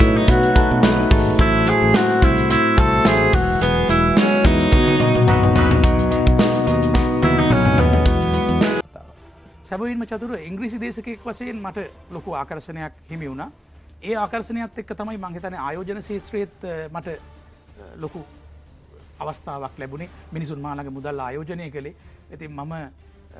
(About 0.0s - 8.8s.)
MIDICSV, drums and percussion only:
0, 0, Header, 1, 2, 480
1, 0, Start_track
1, 0, Tempo, 555556
1, 1203, Time_signature, 4, 2, 24, 8
1, 7609, End_track
2, 0, Start_track
2, 0, Title_t, "Drums"
2, 2, Note_on_c, 9, 36, 82
2, 2, Note_on_c, 9, 42, 71
2, 88, Note_off_c, 9, 36, 0
2, 89, Note_off_c, 9, 42, 0
2, 243, Note_on_c, 9, 36, 93
2, 243, Note_on_c, 9, 42, 95
2, 330, Note_off_c, 9, 36, 0
2, 330, Note_off_c, 9, 42, 0
2, 371, Note_on_c, 9, 42, 53
2, 457, Note_off_c, 9, 42, 0
2, 479, Note_on_c, 9, 42, 64
2, 482, Note_on_c, 9, 36, 91
2, 565, Note_off_c, 9, 42, 0
2, 569, Note_off_c, 9, 36, 0
2, 718, Note_on_c, 9, 38, 121
2, 719, Note_on_c, 9, 54, 66
2, 720, Note_on_c, 9, 42, 97
2, 804, Note_off_c, 9, 38, 0
2, 806, Note_off_c, 9, 54, 0
2, 807, Note_off_c, 9, 42, 0
2, 959, Note_on_c, 9, 46, 78
2, 960, Note_on_c, 9, 36, 96
2, 1046, Note_off_c, 9, 36, 0
2, 1046, Note_off_c, 9, 46, 0
2, 1199, Note_on_c, 9, 42, 85
2, 1201, Note_on_c, 9, 36, 108
2, 1285, Note_off_c, 9, 42, 0
2, 1287, Note_off_c, 9, 36, 0
2, 1439, Note_on_c, 9, 42, 69
2, 1525, Note_off_c, 9, 42, 0
2, 1677, Note_on_c, 9, 42, 80
2, 1678, Note_on_c, 9, 38, 122
2, 1678, Note_on_c, 9, 54, 66
2, 1764, Note_off_c, 9, 38, 0
2, 1764, Note_off_c, 9, 42, 0
2, 1764, Note_off_c, 9, 54, 0
2, 1920, Note_on_c, 9, 42, 71
2, 1921, Note_on_c, 9, 36, 86
2, 2006, Note_off_c, 9, 42, 0
2, 2008, Note_off_c, 9, 36, 0
2, 2054, Note_on_c, 9, 42, 48
2, 2140, Note_off_c, 9, 42, 0
2, 2162, Note_on_c, 9, 42, 92
2, 2248, Note_off_c, 9, 42, 0
2, 2399, Note_on_c, 9, 42, 63
2, 2401, Note_on_c, 9, 36, 94
2, 2485, Note_off_c, 9, 42, 0
2, 2488, Note_off_c, 9, 36, 0
2, 2636, Note_on_c, 9, 38, 118
2, 2638, Note_on_c, 9, 42, 103
2, 2638, Note_on_c, 9, 54, 67
2, 2722, Note_off_c, 9, 38, 0
2, 2724, Note_off_c, 9, 54, 0
2, 2725, Note_off_c, 9, 42, 0
2, 2880, Note_on_c, 9, 46, 75
2, 2881, Note_on_c, 9, 36, 110
2, 2966, Note_off_c, 9, 46, 0
2, 2967, Note_off_c, 9, 36, 0
2, 3121, Note_on_c, 9, 42, 92
2, 3207, Note_off_c, 9, 42, 0
2, 3360, Note_on_c, 9, 42, 70
2, 3446, Note_off_c, 9, 42, 0
2, 3601, Note_on_c, 9, 38, 115
2, 3601, Note_on_c, 9, 42, 79
2, 3601, Note_on_c, 9, 54, 67
2, 3687, Note_off_c, 9, 42, 0
2, 3688, Note_off_c, 9, 38, 0
2, 3688, Note_off_c, 9, 54, 0
2, 3842, Note_on_c, 9, 36, 85
2, 3842, Note_on_c, 9, 42, 73
2, 3928, Note_off_c, 9, 36, 0
2, 3928, Note_off_c, 9, 42, 0
2, 3974, Note_on_c, 9, 42, 49
2, 4061, Note_off_c, 9, 42, 0
2, 4079, Note_on_c, 9, 48, 57
2, 4083, Note_on_c, 9, 36, 92
2, 4166, Note_off_c, 9, 48, 0
2, 4169, Note_off_c, 9, 36, 0
2, 4212, Note_on_c, 9, 48, 56
2, 4298, Note_off_c, 9, 48, 0
2, 4319, Note_on_c, 9, 47, 76
2, 4406, Note_off_c, 9, 47, 0
2, 4453, Note_on_c, 9, 47, 65
2, 4539, Note_off_c, 9, 47, 0
2, 4561, Note_on_c, 9, 45, 90
2, 4648, Note_off_c, 9, 45, 0
2, 4695, Note_on_c, 9, 45, 90
2, 4781, Note_off_c, 9, 45, 0
2, 4801, Note_on_c, 9, 43, 102
2, 4888, Note_off_c, 9, 43, 0
2, 4935, Note_on_c, 9, 43, 90
2, 5021, Note_off_c, 9, 43, 0
2, 5043, Note_on_c, 9, 36, 101
2, 5043, Note_on_c, 9, 42, 87
2, 5129, Note_off_c, 9, 36, 0
2, 5130, Note_off_c, 9, 42, 0
2, 5175, Note_on_c, 9, 42, 54
2, 5262, Note_off_c, 9, 42, 0
2, 5284, Note_on_c, 9, 42, 63
2, 5371, Note_off_c, 9, 42, 0
2, 5414, Note_on_c, 9, 42, 43
2, 5417, Note_on_c, 9, 36, 77
2, 5500, Note_off_c, 9, 42, 0
2, 5503, Note_off_c, 9, 36, 0
2, 5523, Note_on_c, 9, 38, 105
2, 5609, Note_off_c, 9, 38, 0
2, 5656, Note_on_c, 9, 42, 51
2, 5743, Note_off_c, 9, 42, 0
2, 5766, Note_on_c, 9, 42, 66
2, 5852, Note_off_c, 9, 42, 0
2, 5896, Note_on_c, 9, 42, 44
2, 5983, Note_off_c, 9, 42, 0
2, 6004, Note_on_c, 9, 38, 53
2, 6005, Note_on_c, 9, 36, 78
2, 6090, Note_off_c, 9, 38, 0
2, 6091, Note_off_c, 9, 36, 0
2, 6243, Note_on_c, 9, 48, 66
2, 6329, Note_off_c, 9, 48, 0
2, 6482, Note_on_c, 9, 47, 81
2, 6569, Note_off_c, 9, 47, 0
2, 6614, Note_on_c, 9, 45, 75
2, 6700, Note_off_c, 9, 45, 0
2, 6722, Note_on_c, 9, 43, 88
2, 6809, Note_off_c, 9, 43, 0
2, 6853, Note_on_c, 9, 43, 82
2, 6940, Note_off_c, 9, 43, 0
2, 6960, Note_on_c, 9, 42, 77
2, 6961, Note_on_c, 9, 36, 90
2, 7047, Note_off_c, 9, 42, 0
2, 7048, Note_off_c, 9, 36, 0
2, 7092, Note_on_c, 9, 42, 47
2, 7179, Note_off_c, 9, 42, 0
2, 7200, Note_on_c, 9, 42, 60
2, 7287, Note_off_c, 9, 42, 0
2, 7332, Note_on_c, 9, 42, 38
2, 7419, Note_off_c, 9, 42, 0
2, 7440, Note_on_c, 9, 38, 92
2, 7526, Note_off_c, 9, 38, 0
2, 7569, Note_on_c, 9, 42, 47
2, 7609, Note_off_c, 9, 42, 0
2, 7609, End_track
0, 0, End_of_file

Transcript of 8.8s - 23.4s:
කතාව. සැබවින්ම චතුර ඉංග්‍රිසි දේශකෙක් වසයෙන් මට ලොකු ආකර්ශණයක් හිමි වුණා ඒ ආකර්ශනයත් එක්ක තමයි මංහිතන ආයෝජන ශේත්‍රයත් මට ලොකු අවස්ථාවක් ලැබුණේ මිනිසුන් මාලගේ මුදල් ආයෝජනය කළේ ඇති මම